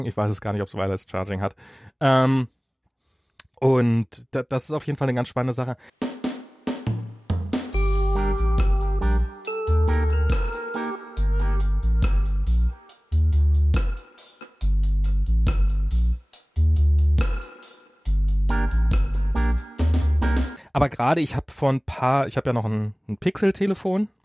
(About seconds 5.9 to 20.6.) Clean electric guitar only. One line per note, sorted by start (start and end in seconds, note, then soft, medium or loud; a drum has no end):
8.15 8.30 G3 medium
8.15 8.30 D4 medium
8.15 8.31 G4 medium
8.15 8.31 A#4 medium
9.01 9.16 G3 medium
9.01 9.16 D4 medium
9.01 9.16 G4 medium
9.01 9.16 A#4 medium
9.87 10.02 A#3 medium
9.87 10.02 D#4 medium
9.87 10.03 G4 medium
9.87 10.03 A#4 medium
10.10 muted clean electric guitar stroke soft
10.74 10.89 A#3 medium
10.74 10.89 D#4 medium
10.74 10.89 G4 medium
10.74 10.89 A#4 medium
18.49 18.64 A#3 medium
18.49 18.64 D4 medium
18.49 18.64 G4 medium
18.49 18.64 A#4 medium
19.15 muted clean electric guitar stroke medium
19.35 19.49 A#3 medium
19.35 19.50 D4 medium
19.35 19.50 G4 medium
19.35 19.50 A#4 medium
20.21 20.36 A#3 medium
20.21 20.36 D#4 medium
20.21 20.36 G4 medium
20.21 20.36 A#4 loud